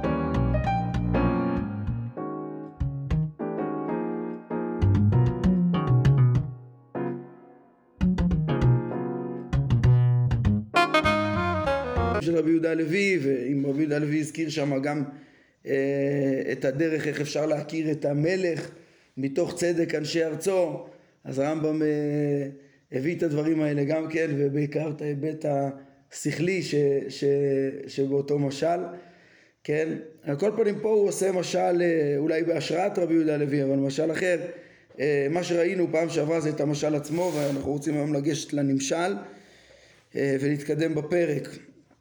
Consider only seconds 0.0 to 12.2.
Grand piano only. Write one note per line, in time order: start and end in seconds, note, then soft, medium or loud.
0.03 0.49 E3 medium
0.03 0.49 G3 medium
0.03 0.49 A#3 medium
0.03 0.49 C#4 medium
0.54 0.65 D#5 medium
0.67 0.77 G5 loud
1.14 1.54 F#2 medium
1.14 1.54 B2 medium
1.14 1.54 F3 medium
1.14 1.54 A#3 medium
1.14 1.54 C#4 loud
2.17 2.63 D#3 medium
2.17 2.63 G#3 soft
2.17 2.63 C#4 soft
2.17 2.63 F#4 medium
3.39 3.57 E3 medium
3.39 3.57 A3 soft
3.39 3.57 D4 soft
3.39 3.57 G4 medium
3.58 3.85 D#3 medium
3.58 3.85 G#3 medium
3.58 3.85 C#4 medium
3.58 3.86 F#4 medium
3.88 4.29 F3 medium
3.88 4.29 A#3 medium
3.88 4.29 D#4 medium
3.88 4.29 G#4 medium
4.50 4.91 F3 medium
4.50 4.91 A#3 medium
4.50 4.91 D#4 medium
4.50 4.91 G#4 medium
5.12 5.52 F#3 medium
5.12 5.52 B3 medium
5.12 5.53 F4 medium
5.12 5.53 A#4 medium
5.73 6.13 D#3 medium
5.73 6.14 G#3 soft
5.73 6.14 C#4 soft
5.73 6.14 F#4 medium
6.95 7.06 C#3 medium
6.95 7.06 F#3 medium
6.95 7.06 B3 medium
6.95 7.06 F4 medium
8.48 8.88 F3 medium
8.48 8.88 A#3 medium
8.48 8.88 D#4 medium
8.48 8.88 G#4 medium
8.91 9.36 C#3 medium
8.91 9.36 F#3 medium
8.91 9.36 B3 medium
8.91 9.36 F4 medium
10.74 11.04 D#3 medium
10.74 11.04 G#3 medium
10.74 11.04 C#4 soft
10.74 11.04 F#4 medium
11.96 12.20 B3 soft
11.96 12.20 F4 soft
11.96 12.20 F#4 soft
11.96 12.20 A#4 medium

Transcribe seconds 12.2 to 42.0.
של רבי יהודה הלוי, ואם רבי יהודה הלוי הזכיר שם גם אה, את הדרך איך אפשר להכיר את המלך מתוך צדק אנשי ארצו, אז הרמב"ם אה, הביא את הדברים האלה גם כן, ובעיקר את ההיבט השכלי ש, ש, שבאותו משל, כן? על כל פנים פה הוא עושה משל אולי בהשראת רבי יהודה הלוי, אבל משל אחר, מה שראינו פעם שעברה זה את המשל עצמו, ואנחנו רוצים היום לגשת לנמשל. אה, ולהתקדם בפרק.